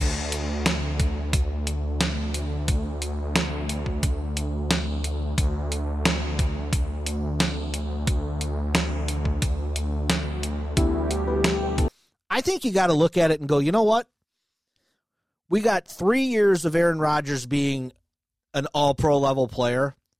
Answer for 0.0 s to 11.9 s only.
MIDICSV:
0, 0, Header, 1, 6, 480
1, 0, Start_track
1, 0, Tempo, 674157
1, 1909, Time_signature, 4, 2, 24, 8
1, 8461, End_track
2, 0, Start_track
2, 0, Title_t, "Analog synth lead"
2, 0, Program_c, 0, 81
2, 7669, Note_on_c, 0, 64, 92
2, 7909, Note_on_c, 0, 67, 98
2, 7920, Note_off_c, 0, 64, 0
2, 8390, Note_on_c, 0, 69, 92
2, 8401, Note_off_c, 0, 67, 0
2, 8461, Note_off_c, 0, 69, 0
2, 8461, End_track
3, 0, Start_track
3, 0, Title_t, "FM electric piano"
3, 0, Program_c, 1, 5
3, 7668, Note_on_c, 1, 50, 83
3, 7668, Note_on_c, 1, 59, 77
3, 7668, Note_on_c, 1, 64, 79
3, 7668, Note_on_c, 1, 67, 92
3, 7999, Note_off_c, 1, 50, 0
3, 8000, Note_off_c, 1, 59, 0
3, 8000, Note_off_c, 1, 64, 0
3, 8000, Note_off_c, 1, 67, 0
3, 8027, Note_on_c, 1, 50, 89
3, 8027, Note_on_c, 1, 59, 83
3, 8027, Note_on_c, 1, 64, 79
3, 8028, Note_on_c, 1, 71, 99
3, 8143, Note_off_c, 1, 50, 0
3, 8143, Note_off_c, 1, 59, 0
3, 8143, Note_off_c, 1, 64, 0
3, 8143, Note_off_c, 1, 71, 0
3, 8387, Note_on_c, 1, 50, 87
3, 8387, Note_on_c, 1, 59, 82
3, 8387, Note_on_c, 1, 64, 79
3, 8387, Note_on_c, 1, 67, 97
3, 8461, Note_off_c, 1, 50, 0
3, 8461, Note_off_c, 1, 59, 0
3, 8461, Note_off_c, 1, 64, 0
3, 8461, Note_off_c, 1, 67, 0
3, 8461, End_track
4, 0, Start_track
4, 0, Title_t, "Analog synth pad"
4, 0, Program_c, 2, 89
4, 7667, Note_on_c, 2, 76, 74
4, 7669, Note_on_c, 2, 47, 81
4, 7669, Note_on_c, 2, 55, 76
4, 7669, Note_on_c, 2, 67, 91
4, 8461, Note_off_c, 2, 47, 0
4, 8461, Note_off_c, 2, 55, 0
4, 8461, Note_off_c, 2, 67, 0
4, 8461, Note_off_c, 2, 76, 0
4, 8461, End_track
5, 0, Start_track
5, 0, Title_t, "Detuned saw bass"
5, 0, Program_c, 3, 39
5, 0, Note_on_c, 3, 38, 85
5, 3805, Note_off_c, 3, 38, 0
5, 3830, Note_on_c, 3, 38, 84
5, 7645, Note_off_c, 3, 38, 0
5, 7668, Note_on_c, 3, 38, 84
5, 8461, Note_off_c, 3, 38, 0
5, 8461, End_track
6, 0, Start_track
6, 0, Title_t, "Drums"
6, 229, Note_on_c, 9, 42, 62
6, 300, Note_off_c, 9, 42, 0
6, 469, Note_on_c, 9, 38, 112
6, 469, Note_on_c, 9, 42, 91
6, 540, Note_off_c, 9, 38, 0
6, 540, Note_off_c, 9, 42, 0
6, 709, Note_on_c, 9, 36, 104
6, 709, Note_on_c, 9, 42, 65
6, 780, Note_off_c, 9, 36, 0
6, 780, Note_off_c, 9, 42, 0
6, 949, Note_on_c, 9, 36, 114
6, 949, Note_on_c, 9, 42, 96
6, 1020, Note_off_c, 9, 36, 0
6, 1020, Note_off_c, 9, 42, 0
6, 1189, Note_on_c, 9, 42, 69
6, 1260, Note_off_c, 9, 42, 0
6, 1428, Note_on_c, 9, 38, 114
6, 1428, Note_on_c, 9, 42, 94
6, 1499, Note_off_c, 9, 38, 0
6, 1499, Note_off_c, 9, 42, 0
6, 1669, Note_on_c, 9, 42, 67
6, 1740, Note_off_c, 9, 42, 0
6, 1909, Note_on_c, 9, 42, 91
6, 1910, Note_on_c, 9, 36, 121
6, 1980, Note_off_c, 9, 42, 0
6, 1981, Note_off_c, 9, 36, 0
6, 2149, Note_on_c, 9, 42, 64
6, 2220, Note_off_c, 9, 42, 0
6, 2389, Note_on_c, 9, 38, 116
6, 2389, Note_on_c, 9, 42, 93
6, 2460, Note_off_c, 9, 38, 0
6, 2460, Note_off_c, 9, 42, 0
6, 2630, Note_on_c, 9, 42, 65
6, 2701, Note_off_c, 9, 42, 0
6, 2750, Note_on_c, 9, 36, 59
6, 2821, Note_off_c, 9, 36, 0
6, 2870, Note_on_c, 9, 36, 117
6, 2870, Note_on_c, 9, 42, 97
6, 2941, Note_off_c, 9, 36, 0
6, 2941, Note_off_c, 9, 42, 0
6, 3110, Note_on_c, 9, 42, 67
6, 3181, Note_off_c, 9, 42, 0
6, 3351, Note_on_c, 9, 38, 118
6, 3351, Note_on_c, 9, 42, 92
6, 3422, Note_off_c, 9, 38, 0
6, 3422, Note_off_c, 9, 42, 0
6, 3591, Note_on_c, 9, 42, 65
6, 3662, Note_off_c, 9, 42, 0
6, 3830, Note_on_c, 9, 36, 121
6, 3830, Note_on_c, 9, 42, 90
6, 3901, Note_off_c, 9, 36, 0
6, 3902, Note_off_c, 9, 42, 0
6, 4071, Note_on_c, 9, 42, 63
6, 4142, Note_off_c, 9, 42, 0
6, 4311, Note_on_c, 9, 38, 119
6, 4311, Note_on_c, 9, 42, 92
6, 4382, Note_off_c, 9, 38, 0
6, 4382, Note_off_c, 9, 42, 0
6, 4550, Note_on_c, 9, 36, 109
6, 4550, Note_on_c, 9, 42, 64
6, 4621, Note_off_c, 9, 36, 0
6, 4622, Note_off_c, 9, 42, 0
6, 4789, Note_on_c, 9, 36, 118
6, 4791, Note_on_c, 9, 42, 90
6, 4861, Note_off_c, 9, 36, 0
6, 4862, Note_off_c, 9, 42, 0
6, 5030, Note_on_c, 9, 42, 68
6, 5101, Note_off_c, 9, 42, 0
6, 5270, Note_on_c, 9, 38, 118
6, 5270, Note_on_c, 9, 42, 89
6, 5341, Note_off_c, 9, 38, 0
6, 5341, Note_off_c, 9, 42, 0
6, 5509, Note_on_c, 9, 42, 65
6, 5580, Note_off_c, 9, 42, 0
6, 5748, Note_on_c, 9, 42, 86
6, 5749, Note_on_c, 9, 36, 124
6, 5820, Note_off_c, 9, 36, 0
6, 5820, Note_off_c, 9, 42, 0
6, 5988, Note_on_c, 9, 42, 60
6, 6059, Note_off_c, 9, 42, 0
6, 6228, Note_on_c, 9, 38, 116
6, 6228, Note_on_c, 9, 42, 88
6, 6299, Note_off_c, 9, 38, 0
6, 6299, Note_off_c, 9, 42, 0
6, 6468, Note_on_c, 9, 42, 63
6, 6539, Note_off_c, 9, 42, 0
6, 6589, Note_on_c, 9, 36, 60
6, 6660, Note_off_c, 9, 36, 0
6, 6708, Note_on_c, 9, 42, 86
6, 6709, Note_on_c, 9, 36, 115
6, 6779, Note_off_c, 9, 42, 0
6, 6780, Note_off_c, 9, 36, 0
6, 6948, Note_on_c, 9, 42, 65
6, 7019, Note_off_c, 9, 42, 0
6, 7188, Note_on_c, 9, 38, 117
6, 7188, Note_on_c, 9, 42, 86
6, 7259, Note_off_c, 9, 38, 0
6, 7259, Note_off_c, 9, 42, 0
6, 7428, Note_on_c, 9, 42, 62
6, 7499, Note_off_c, 9, 42, 0
6, 7668, Note_on_c, 9, 36, 117
6, 7668, Note_on_c, 9, 42, 84
6, 7739, Note_off_c, 9, 36, 0
6, 7739, Note_off_c, 9, 42, 0
6, 7908, Note_on_c, 9, 42, 57
6, 7979, Note_off_c, 9, 42, 0
6, 8148, Note_on_c, 9, 38, 115
6, 8148, Note_on_c, 9, 42, 83
6, 8219, Note_off_c, 9, 38, 0
6, 8219, Note_off_c, 9, 42, 0
6, 8388, Note_on_c, 9, 36, 102
6, 8388, Note_on_c, 9, 42, 60
6, 8459, Note_off_c, 9, 36, 0
6, 8459, Note_off_c, 9, 42, 0
6, 8461, End_track
0, 0, End_of_file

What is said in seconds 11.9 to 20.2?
I think you got to look at it and go, you know what? We got three years of Aaron Rodgers being an all pro level player.